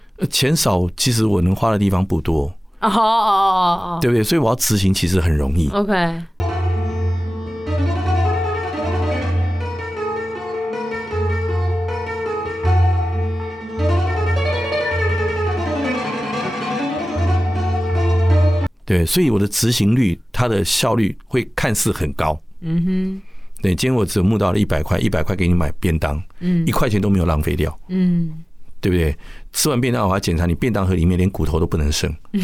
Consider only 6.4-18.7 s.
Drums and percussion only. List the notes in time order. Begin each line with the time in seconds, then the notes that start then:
6.49 tabla na, tabla ge
6.89 tabla tin, tabla ge
7.08 tabla na
7.18 tabla ke
7.28 tabla te
7.37 tabla te
7.46 tabla ke
7.56 tabla te
7.66 tabla na, tabla ge
8.05 tabla tin, tabla ge
8.24 tabla na
8.34 tabla ke
8.44 tabla na
8.82 tabla na, tabla ge
9.20 tabla tin, tabla ge
9.40 tabla na
9.59 tabla tin
9.97 tabla na
10.35 tabla tin
10.55 tabla na
10.73 tabla te
10.83 tabla te
10.93 tabla ke
11.03 tabla te
11.12 tabla na, tabla ge
11.50 tabla tin, tabla ge
11.70 tabla na
11.88 tabla na
12.26 tabla te
12.36 tabla te
12.45 tabla ke
12.55 tabla te
12.63 tabla na, tabla ge
13.01 tabla tin, tabla ge
13.40 tabla na
13.77 tabla na, tabla ge
13.97 tabla te
14.15 tabla tin, tabla ge
14.53 tabla na
14.91 tabla na, tabla ge
15.10 tabla te
15.29 tabla tin, tabla ge
15.47 tabla na
15.66 tabla tin
15.85 tabla na
16.04 tabla na
16.41 tabla tin
16.60 tabla na
16.78 tabla te
16.87 tabla te
16.96 tabla ke
17.05 tabla te
17.15 tabla na, tabla ge
17.52 tabla tin, tabla ge
17.90 tabla na, tabla ge
18.08 tabla ge
18.27 tabla na, tabla ge
18.46 tabla te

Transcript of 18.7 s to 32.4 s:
对，所以我的执行率，它的效率会看似很高。嗯哼，对，今天我只募到了一百块，一百块给你买便当，嗯一块钱都没有浪费掉，嗯，对不对？吃完便当，我还检查你便当盒里面连骨头都不能剩，